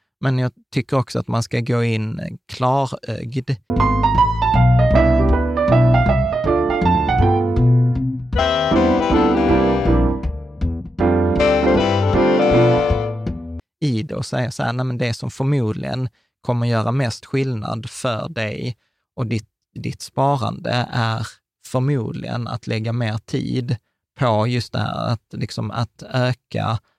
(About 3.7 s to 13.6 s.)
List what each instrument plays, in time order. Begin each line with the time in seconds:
Already playing: upright piano A3 B3 F4
3.76 upright bass G#1, upright piano C6
4.03 upright piano A#5
4.14 upright bass A1, upright piano B5
4.42 upright piano A5
4.54 upright bass B1, upright piano F5
4.79 upright piano D#5
4.90 upright bass C2, upright piano B3 D4
4.95 upright piano E4 E5
5.19 upright piano G4
5.29 upright bass D2
5.33 upright piano B4
5.57 upright piano D5
5.68 upright bass B1, upright piano B3 D4 E4
5.72 upright piano E5
5.94 upright piano F5
6.06 upright bass C2, upright piano E5
6.30 upright piano D#5, muted upright bass stroke
6.44 upright bass D2, upright piano A3 D4 F4 D5
6.68 upright piano F5, muted upright bass stroke
6.82 upright bass F2, upright piano A5
6.94 upright bass D2
7.07 upright bass B1, upright piano F#5
7.18 upright bass G2, upright piano A3 B3 F4 G5
7.56 upright bass B2
7.95 upright bass C3
8.19 muted upright bass stroke
8.33 upright bass D#2
8.37 saxophone section C4 G4 B4 E5
8.71 upright bass E2, upright piano G3 B3 C4 D4 E4, saxophone section G3 B3 E4 C5
8.97 saxophone section G3 C4 E4 B4, muted upright bass stroke
9.10 upright bass D2, saxophone section F3 B3 D4 A4, upright piano G3 B3 C4 D4 E4
9.35 saxophone section E3 A#3 D4 G4
9.48 upright bass C2, upright piano G3 A#3 C4 D4 E4
9.85 upright bass A#1, upright piano G3 A#3 C4 D4 E4
10.11 muted upright bass stroke
10.23 upright bass D2
10.61 upright bass E2
10.85 muted upright bass stroke
10.99 upright bass F2, upright piano G3 A3 C4 D4 F4
11.36 upright bass D2, saxophone section C4 G4 A4 D5
11.62 upright piano G3 A3 C4 D4 F4, saxophone section A3 D4 G4 C5
11.74 upright bass G2, saxophone section G3 C4 E4 B4
12.02 saxophone section G3 C4 D4 A4
12.13 upright bass D3, upright piano G3 A3 C4 D4 F4, saxophone section A3 D4 G4 C5
12.38 saxophone section B3 F4 A4 D5
12.50 upright bass B2, upright piano F3 A3 B3 D4 F4
12.76 muted upright bass stroke
12.90 upright bass A2
13.26 upright bass E2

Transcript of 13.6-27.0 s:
i det och säga så här, nej men det som förmodligen kommer göra mest skillnad för dig och ditt, ditt sparande är förmodligen att lägga mer tid på just det här att, liksom att öka,